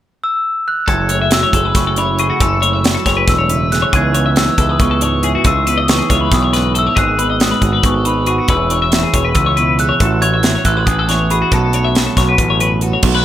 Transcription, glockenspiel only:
0.24 0.68 E6 medium
0.68 0.87 F#6 medium
0.89 1.33 G#6 medium
1.33 1.73 E6 loud
1.76 1.96 C#6 medium
1.98 2.20 B5 medium
2.20 2.40 C#6 medium
2.41 3.02 E6 medium
3.29 3.73 E6 medium
3.72 3.92 F#6 medium
3.96 4.39 G#6 medium
4.37 4.70 E6 medium
4.71 4.80 D#6 medium
4.82 5.48 C#6 medium
5.47 5.79 E6 medium
5.80 5.90 D#6 medium
5.91 6.34 C#6 medium
6.34 6.78 D#6 medium
6.79 6.99 E6 medium
6.98 7.42 F#6 medium
7.41 7.81 D#6 medium
7.86 8.05 C#6 medium
8.06 8.26 B5 medium
8.28 8.48 C#6 medium
8.50 9.11 E6 medium
9.35 9.80 E6 medium
9.80 10.20 F#6 medium
10.22 10.62 G#6 loud
10.66 10.88 F#6 medium
10.86 11.09 D#6 medium
11.10 11.30 C#6 medium
11.31 11.51 B5 medium
11.54 12.79 A5 medium

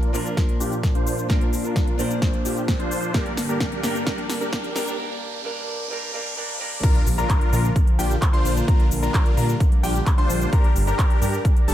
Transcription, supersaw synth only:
0.00 0.11 D4 medium
0.00 0.11 F4 medium
0.00 0.11 A#4 medium
0.14 0.30 D4 medium
0.14 0.30 F4 medium
0.14 0.30 A#4 medium
0.60 0.76 D4 medium
0.60 0.76 F4 medium
0.60 0.76 G4 medium
0.95 1.27 D4 medium
0.95 1.27 F4 medium
0.95 1.27 C5 loud
1.30 1.46 D4 medium
1.30 1.46 F4 medium
1.30 1.46 A#4 medium
1.64 1.96 D4 medium
1.64 1.96 F4 medium
1.64 1.96 A#4 medium
1.99 2.15 D4 medium
1.99 2.15 F4 medium
1.99 2.15 A#4 medium
2.45 2.61 D4 medium
2.45 2.61 F4 medium
2.45 2.61 G4 medium
2.80 3.11 D4 loud
2.80 3.11 F4 medium
2.80 3.11 C5 loud
3.14 3.30 D4 medium
3.14 3.30 G4 medium
3.14 3.30 A#4 medium
3.49 3.81 D4 medium
3.49 3.81 G4 medium
3.49 3.81 A#4 medium
3.83 4.00 D4 medium
3.83 4.00 G4 medium
3.83 4.00 A#4 medium
4.07 4.23 D4 medium
4.07 4.23 G4 medium
4.07 4.23 A#4 medium
4.41 4.73 D4 medium
4.41 4.73 G4 medium
4.41 4.73 A#4 medium
4.76 4.92 D4 medium
4.76 4.92 G4 medium
4.76 4.92 A#4 medium
6.83 7.00 D4 medium
6.83 7.00 F4 medium
6.83 7.00 A#4 medium
7.18 7.50 D4 medium
7.18 7.50 F4 medium
7.18 7.50 A#4 medium
7.53 7.69 D4 medium
7.53 7.69 F4 medium
7.53 7.69 A#4 medium
7.99 8.15 D4 medium
7.99 8.15 F4 medium
7.99 8.15 G4 medium
8.33 8.65 D4 medium
8.33 8.65 F4 medium
8.33 8.65 C5 loud
8.68 8.84 D4 medium
8.68 8.84 F4 medium
8.68 8.84 A#4 medium
9.03 9.35 D4 medium
9.03 9.35 F4 medium
9.03 9.35 A#4 medium
9.37 9.53 D4 medium
9.37 9.53 F4 medium
9.37 9.53 A#4 medium
9.83 10.00 D4 medium
9.83 10.00 F4 medium
9.83 9.99 G4 medium
10.18 10.50 D4 loud
10.18 10.50 F4 medium
10.18 10.50 C5 loud
10.52 10.69 D4 medium
10.52 10.69 G4 medium
10.52 10.69 A#4 loud
10.87 11.19 D4 medium
10.87 11.19 G4 medium
10.87 11.19 A#4 medium
11.22 11.38 D4 medium
11.22 11.38 G4 medium
11.22 11.38 A#4 medium
11.68 11.73 D4 medium
11.68 11.73 G4 medium
11.68 11.73 A4 medium

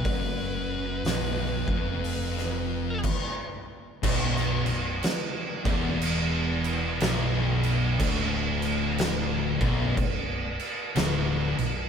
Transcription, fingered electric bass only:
0.05 1.01 F#1 medium
1.04 1.63 B0 medium
1.67 3.00 F1 medium
4.04 4.62 B0 loud
4.65 4.99 B0 medium
5.66 6.97 E1 loud
7.01 7.96 B0 medium
8.00 9.57 D1 loud
9.61 9.95 B0 loud
9.97 10.55 B0 medium
10.95 11.54 D1 loud
11.58 11.89 B0 medium

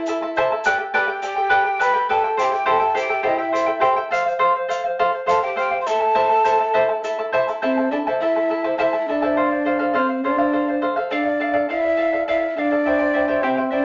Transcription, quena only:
0.00 0.38 E5 medium
0.94 1.00 A5 medium
0.99 1.21 G5 medium
1.24 1.83 G5 loud
1.82 2.10 B5 loud
2.11 2.37 A5 medium
2.40 2.67 G5 medium
2.40 2.45 A5 medium
2.68 2.99 A5 medium
2.98 3.28 G5 medium
3.27 3.92 E5 medium
5.30 5.42 A5 medium
5.42 5.57 G5 medium
5.59 5.79 G5 loud
5.81 5.89 C6 medium
5.87 7.33 A5 loud
7.62 7.89 C5 medium
7.91 7.98 D5 medium
8.21 8.75 E5 medium
8.78 8.83 F5 medium
8.82 9.02 E5 medium
9.02 9.07 E5 medium
9.07 9.96 D5 medium
9.07 9.12 E5 medium
9.96 10.23 C5 medium
9.96 10.00 D5 medium
10.24 10.85 D5 medium
11.13 11.66 D5 medium
11.70 12.24 E5 loud
12.28 12.49 E5 medium
12.49 12.55 E5 medium
12.55 12.60 E5 medium
12.59 13.43 D5 medium
13.42 13.70 C5 medium
13.71 13.84 D5 medium

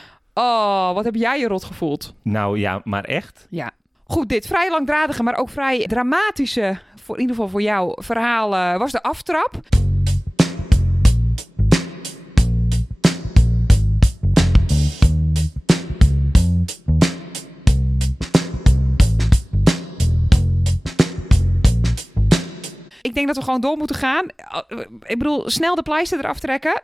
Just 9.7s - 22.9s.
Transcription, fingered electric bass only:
9.74 10.15 F#1 medium
10.27 muted fingered electric bass stroke soft
10.59 muted fingered electric bass stroke soft
10.72 11.06 F1 medium
11.06 11.32 A#1 medium
11.59 11.69 G#1 medium
12.38 12.80 A#1 loud
12.91 muted fingered electric bass stroke soft
13.25 muted fingered electric bass stroke soft
13.37 13.63 A#1 medium
13.70 13.96 G#1 medium
14.23 14.34 F#1 medium
14.37 14.63 F1 medium
14.71 14.85 D2 medium
15.03 15.44 D#2 medium
15.56 muted fingered electric bass stroke soft
15.90 muted fingered electric bass stroke soft
16.02 16.28 C#2 medium
16.36 16.62 F2 medium
16.88 16.99 D#2 medium
17.68 18.09 C2 medium
18.21 muted fingered electric bass stroke soft
18.54 muted fingered electric bass stroke soft
18.67 18.93 C2 medium
19.00 19.26 A1 medium
19.53 19.64 G1 medium
20.00 20.26 E1 medium
20.32 20.74 F1 loud
20.85 muted fingered electric bass stroke soft
21.18 muted fingered electric bass stroke soft
21.32 21.58 F1 medium
21.65 21.91 A#1 medium
22.17 22.28 G#1 medium

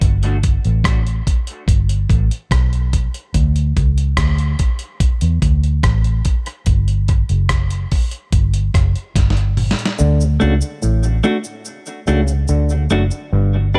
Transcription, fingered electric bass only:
0.02 0.58 G1 loud
0.65 1.21 A1 medium
1.68 2.05 G1 medium
2.10 2.28 A1 medium
2.51 3.07 B1 medium
3.35 3.72 D2 loud
3.77 4.14 C#2 medium
4.17 4.55 D2 medium
5.22 5.40 E2 medium
5.42 5.80 D2 medium
5.84 6.21 A1 medium
6.67 7.23 G1 medium
7.30 7.85 F#1 medium
8.33 8.70 G1 medium
8.75 8.94 F#1 medium
9.16 9.72 G1 medium
10.00 10.37 D2 loud
10.42 10.60 C#2 medium
10.83 11.20 A1 medium
12.08 12.45 C#2 medium
12.49 12.86 D2 medium
12.91 13.09 F#1 medium
13.33 13.78 G1 loud

